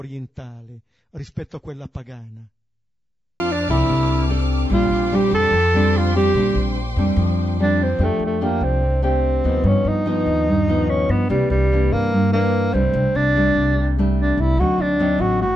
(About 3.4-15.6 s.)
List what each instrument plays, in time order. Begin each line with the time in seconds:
Already playing: upright bass F2, nylon-string guitar F3, tenor saxophone F4, violin section C5 A5 D6 F6
3.52 tenor saxophone D4
3.68 upright bass C2, nylon-string guitar C4 D4 A4, tenor saxophone E4
3.88 upright bass C2, nylon-string guitar C3
4.30 nylon-string guitar C4 D4 A4
4.70 upright bass A#1, nylon-string guitar A#2 G3 C4 D4, tenor saxophone F4, violin section C5 G5 C6
4.90 upright bass A#1
5.12 nylon-string guitar G3 C4 D4, tenor saxophone G4
5.31 upright bass F2, tenor saxophone A4
5.51 upright bass F2, nylon-string guitar F3
5.74 nylon-string guitar G3 C4 D4
5.97 tenor saxophone F4
6.16 nylon-string guitar G3 C4 D4, tenor saxophone G4
6.34 upright bass A#1, nylon-string guitar A#2 G3 C4 D4
6.55 upright bass A#1
6.96 upright bass F2, nylon-string guitar G3 C4 D4
7.16 upright bass F2, nylon-string guitar F3
7.59 nylon-string guitar G3 C4 D4, tenor saxophone D4
7.83 tenor saxophone C4
7.99 upright bass F2, nylon-string guitar F3 A3 D4 G4
8.05 tenor saxophone A3
8.19 upright bass F2
8.26 tenor saxophone A3
8.41 nylon-string guitar A3 D4 G4, tenor saxophone A#3
8.60 upright bass C2, tenor saxophone C4
8.83 nylon-string guitar C3
9.02 nylon-string guitar A3 D4 G4, tenor saxophone C4
9.44 upright bass D2, nylon-string guitar F3 B3 D#4
9.63 nylon-string guitar G2, upright bass G2, tenor saxophone C#4
9.85 upright bass G2, tenor saxophone D#4
10.06 nylon-string guitar F3 B3 D#4
10.26 upright bass D#2
10.48 nylon-string guitar G2
10.68 nylon-string guitar F3 B3 D#4
10.90 tenor saxophone C#4
11.09 upright bass G2, tenor saxophone B3
11.29 upright bass C2, nylon-string guitar C3 E3 A#3 D4, tenor saxophone G3
11.50 upright bass C2, tenor saxophone G3
11.72 nylon-string guitar E3 A#3 D4
11.92 upright bass G2, tenor saxophone A#3
12.13 nylon-string guitar G2
12.33 nylon-string guitar E3 A#3 D4, tenor saxophone A#3
12.73 upright bass C2, nylon-string guitar G3 A3 D4, tenor saxophone C4
12.93 upright bass C2, nylon-string guitar C3
13.15 upright bass C2, tenor saxophone D4
13.36 nylon-string guitar G3 A3 D4
13.55 upright bass C2
13.78 nylon-string guitar C3
13.98 nylon-string guitar G3 A3 D4
14.19 tenor saxophone D4
14.37 upright bass C2, tenor saxophone E4
14.57 upright bass D2, nylon-string guitar D3 F#3 C4 D#4, tenor saxophone F#4
14.78 upright bass D2, tenor saxophone D4
15.00 nylon-string guitar F#3 C4 D#4
15.19 upright bass A1, tenor saxophone F#4
15.41 nylon-string guitar A2, tenor saxophone F#4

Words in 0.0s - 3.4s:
orientale rispetto a quella pagana.